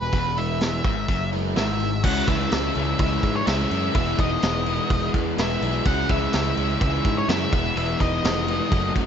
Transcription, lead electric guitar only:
Already playing: B4
0.38 E5
1.57 E5
2.04 F#5
2.27 E5
3.00 E5
3.36 C#5
3.47 E5
3.96 E5
4.20 D#5
5.40 E5
5.86 F#5
6.10 E5
6.82 E5
7.18 C#5
7.29 E5
7.77 E5
8.01 D#5

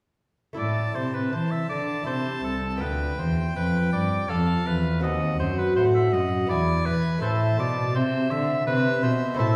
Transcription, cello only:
0.58 A2
0.96 C3
1.33 E3
1.70 D3
2.07 C3
2.44 C2
2.81 D2
3.18 E2
3.56 F2
3.93 G2
4.30 F2
4.67 E2
5.03 D#2
5.40 F#2
5.77 A2
6.13 F#2
6.50 E2
6.86 E3
7.23 A2
7.59 B2
7.95 C3
8.31 D3
8.67 C3
9.03 B2
9.40 A2

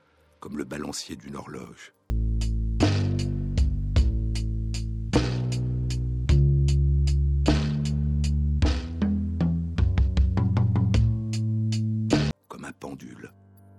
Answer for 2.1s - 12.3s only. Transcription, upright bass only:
Already playing: A1
2.80 G1
3.97 A1
5.13 B1
6.29 C#2
7.47 D2
8.63 E2
9.79 F#2
10.95 A2
12.11 D2

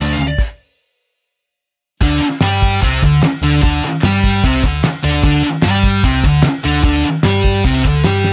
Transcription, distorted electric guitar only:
0.00 D3 A3 D4
2.01 D3 D4
2.22 muted distorted electric guitar stroke
2.41 G3 G4
2.81 C3 C4
3.03 D3
3.23 muted distorted electric guitar stroke
3.43 D3 D4
3.62 D3 D4
3.84 muted distorted electric guitar stroke
4.04 G3 G4
4.44 C3 C4
4.64 D3
4.84 muted distorted electric guitar stroke
5.03 D3 D4
5.24 D3 D4
5.44 muted distorted electric guitar stroke
5.63 G3 G4
6.04 C3 C4
6.25 D3
6.45 muted distorted electric guitar stroke
6.64 D3 D4
6.84 D3 D4
7.05 muted distorted electric guitar stroke
7.24 G3 G4
7.64 C3 C4
7.85 D3
8.05 G3 G4

